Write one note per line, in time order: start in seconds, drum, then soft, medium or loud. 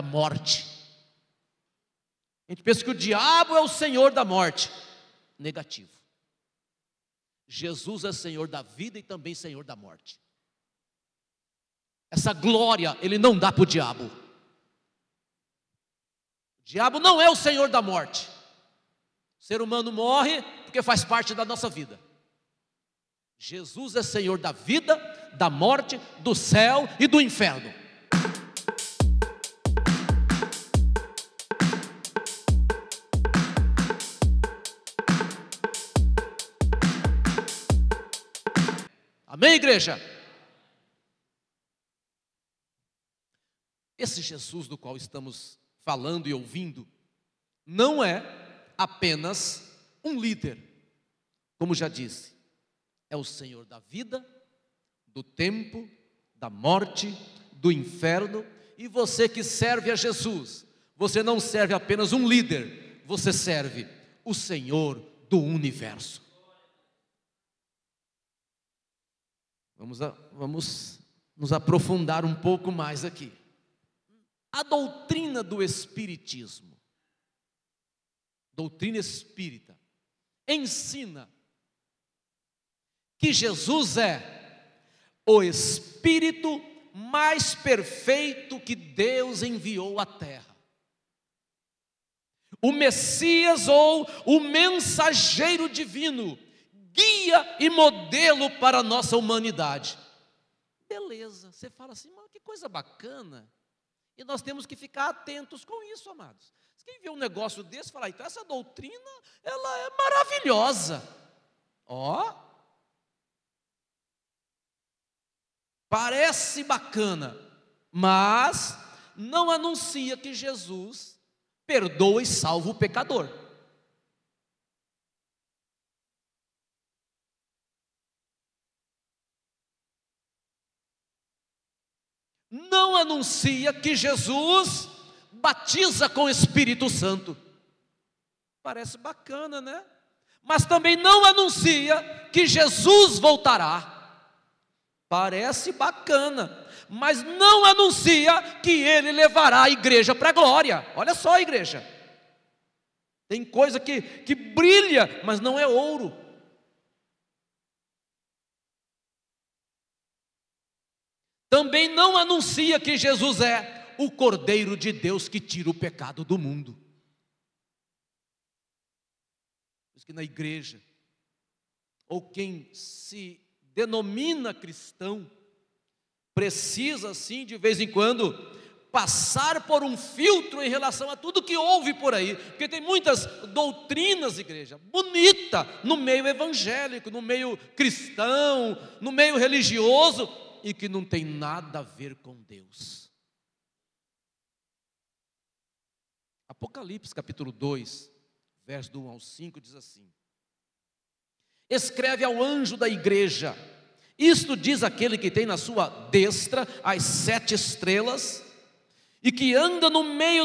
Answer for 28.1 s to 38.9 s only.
28.13 snare loud
28.13 closed hi-hat medium
28.25 cross-stick medium
28.35 closed hi-hat medium
28.57 closed hi-hat medium
28.68 cross-stick medium
28.78 open hi-hat loud
29.00 kick loud
29.00 closed hi-hat medium
29.22 cross-stick medium
29.22 closed hi-hat medium
29.44 closed hi-hat medium
29.65 kick medium
29.65 closed hi-hat medium
29.77 cross-stick soft
29.87 snare loud
29.87 closed hi-hat medium
30.09 kick loud
30.09 cross-stick medium
30.09 closed hi-hat medium
30.31 snare medium
30.31 closed hi-hat medium
30.42 cross-stick medium
30.52 open hi-hat loud
30.74 kick loud
30.74 closed hi-hat medium
30.96 cross-stick medium
30.96 closed hi-hat soft
31.18 closed hi-hat medium
31.39 closed hi-hat medium
31.51 cross-stick medium
31.61 snare loud
31.61 closed hi-hat medium
31.73 cross-stick medium
31.83 closed hi-hat medium
32.05 closed hi-hat medium
32.16 cross-stick medium
32.26 open hi-hat medium
32.48 kick loud
32.48 closed hi-hat medium
32.70 cross-stick medium
32.70 closed hi-hat medium
32.92 closed hi-hat medium
33.13 kick medium
33.13 closed hi-hat medium
33.25 cross-stick medium
33.35 snare loud
33.35 closed hi-hat medium
33.57 kick loud
33.57 cross-stick medium
33.57 closed hi-hat soft
33.78 snare medium
33.78 closed hi-hat medium
33.90 cross-stick medium
34.00 open hi-hat medium
34.22 kick loud
34.22 closed hi-hat medium
34.44 cross-stick medium
34.44 closed hi-hat soft
34.65 closed hi-hat medium
34.87 closed hi-hat medium
34.99 cross-stick medium
35.09 snare loud
35.09 closed hi-hat medium
35.21 cross-stick medium
35.31 closed hi-hat soft
35.52 closed hi-hat medium
35.64 cross-stick medium
35.74 open hi-hat medium
35.96 kick loud
35.96 closed hi-hat medium
36.18 cross-stick medium
36.18 closed hi-hat soft
36.39 closed hi-hat medium
36.61 kick medium
36.61 closed hi-hat medium
36.73 cross-stick medium
36.83 snare loud
36.83 closed hi-hat medium
37.05 kick loud
37.05 cross-stick medium
37.05 closed hi-hat medium
37.26 snare medium
37.26 closed hi-hat medium
37.38 cross-stick medium
37.48 open hi-hat loud
37.70 kick loud
37.70 closed hi-hat medium
37.91 cross-stick medium
37.91 closed hi-hat medium
38.13 closed hi-hat medium
38.35 closed hi-hat medium
38.47 cross-stick medium
38.57 snare loud
38.57 closed hi-hat medium
38.68 cross-stick medium
38.78 closed hi-hat medium